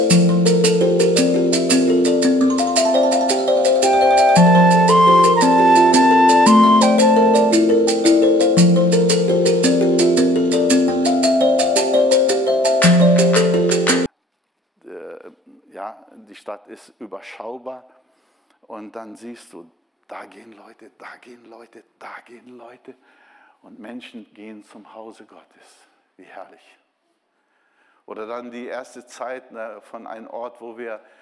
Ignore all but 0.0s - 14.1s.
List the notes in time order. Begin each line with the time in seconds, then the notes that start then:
Already playing: A4 C5 F5
0.10 F3, maracas
0.29 F3
0.45 A4 A#4, maracas
0.64 A4, maracas
0.81 F4 G4 C5
1.00 G4 A#4, maracas
1.16 C4 D5, maracas
1.34 F4 G4
1.52 F4 E5, maracas
1.69 C4 A#4, maracas
1.88 F4 A4
2.05 A4 D5, maracas
2.22 C4, maracas
2.41 C4 D6
2.50 C6
2.58 F5 A#5, maracas
2.67 C6
2.76 E5 A#5, maracas
2.85 A5
2.94 C5 D5 G5
3.03 A5
3.11 F5 A#5, maracas
3.21 A5
3.29 G4 G5, maracas
3.39 E5
3.48 C5 D5 G5
3.57 F5
3.65 C5 E5, maracas
3.76 F5
3.82 G4 E5 G5, maracas
3.93 D5
4.01 C5 E5
4.11 D5
4.17 E5, maracas
4.29 D5
4.36 F3 C5 A5, maracas
4.47 A#4
4.55 F3 C5
4.71 A4, maracas
4.88 A4 C6, maracas
5.07 F4 G4 C5
5.24 G4 A#4, maracas
5.36 A#5
5.41 C4 D5 A5, maracas
5.58 F4 G4
5.75 F4 E5, maracas
5.93 C4 A#4 A5, maracas
6.11 F4 A4
6.29 A4 D5, maracas
6.46 A3 C6, maracas
6.63 A3 E5
6.81 C5 D5 G5, maracas
6.98 C5 A5, maracas
7.16 A4 A#4 E5
7.34 A#4 D5, maracas
7.51 E4 F4, maracas
7.69 A4 A#4
7.87 G5, maracas
8.04 E4 D5, maracas
8.22 A4 C5
8.40 C5 F5, maracas
8.57 F3, maracas
8.76 F3 C5
8.92 A4 A#4, maracas
9.10 A4, maracas
9.28 F4 G4 C5
9.45 G4 A#4, maracas
9.64 C4 D5, maracas
9.81 F4 G4
9.99 F4 E5, maracas
10.17 C4 A#4, maracas
10.36 F4 A4
10.52 A4 D5, maracas
10.70 C4, maracas
10.88 C4 G5
11.05 E5 F5, maracas
11.23 E5, maracas
11.41 C5 D5 G5
11.59 D5 F5, maracas
11.76 G4 A5, maracas
11.94 C5 D5
12.11 C5 A#5, maracas
12.29 G4 F5, maracas
12.47 C5 E5
12.65 E5 A5, maracas
12.83 F3, clap, maracas
13.00 F3 C5 D5
13.17 G4 C5, clap, maracas
13.34 A4, clap, maracas
13.54 F4 A4
13.70 G4, clap, maracas
13.88 C4 A#4, clap, maracas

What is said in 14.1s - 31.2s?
äh, ja, die Stadt ist überschaubar. Und dann siehst du, da gehen Leute, da gehen Leute, da gehen Leute. Und Menschen gehen zum Hause Gottes. Wie herrlich. Oder dann die erste Zeit ne, von einem Ort, wo wir